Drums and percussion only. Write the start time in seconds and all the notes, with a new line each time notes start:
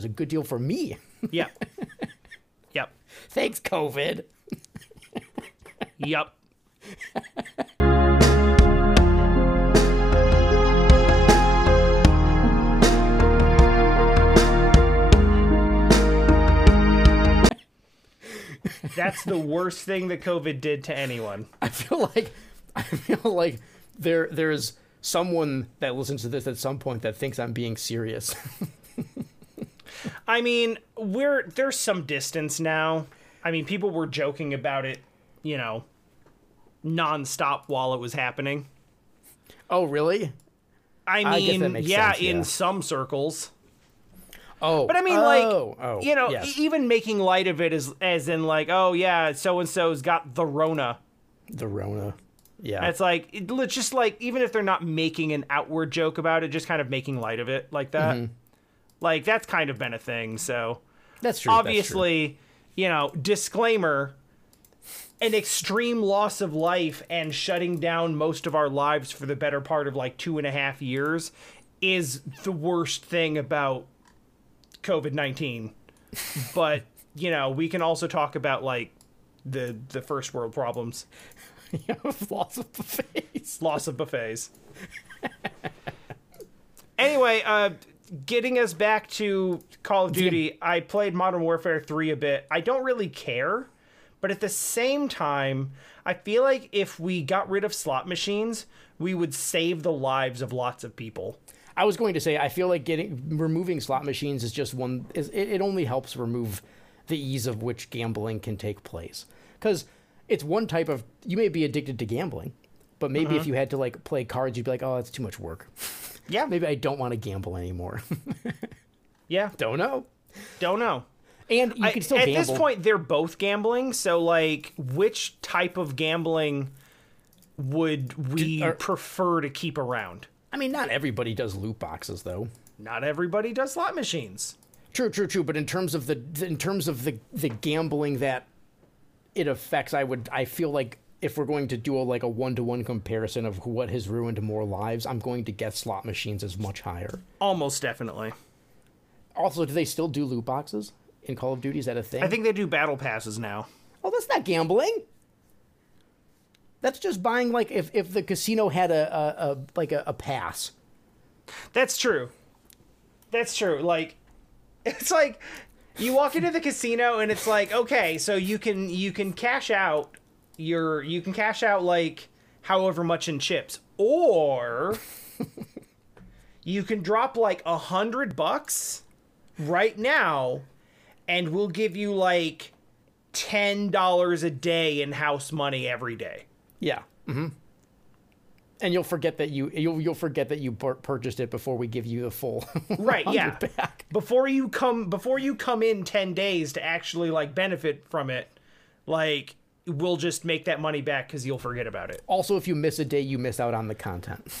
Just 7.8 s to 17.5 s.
8.21 snare
8.59 kick, floor tom
8.97 kick, floor tom
9.75 snare
10.12 floor tom
10.32 floor tom
10.90 kick
11.09 floor tom
11.28 snare
11.66 floor tom
12.05 kick, floor tom
12.82 snare
13.20 floor tom
13.40 floor tom
13.59 kick
14.17 floor tom
14.36 snare
14.74 kick, floor tom
15.13 kick, floor tom
15.91 snare
16.29 floor tom
16.48 floor tom
16.67 kick
17.05 kick
17.25 floor tom
17.44 snare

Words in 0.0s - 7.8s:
a good deal for me Yep. yep. thanks covid Yep.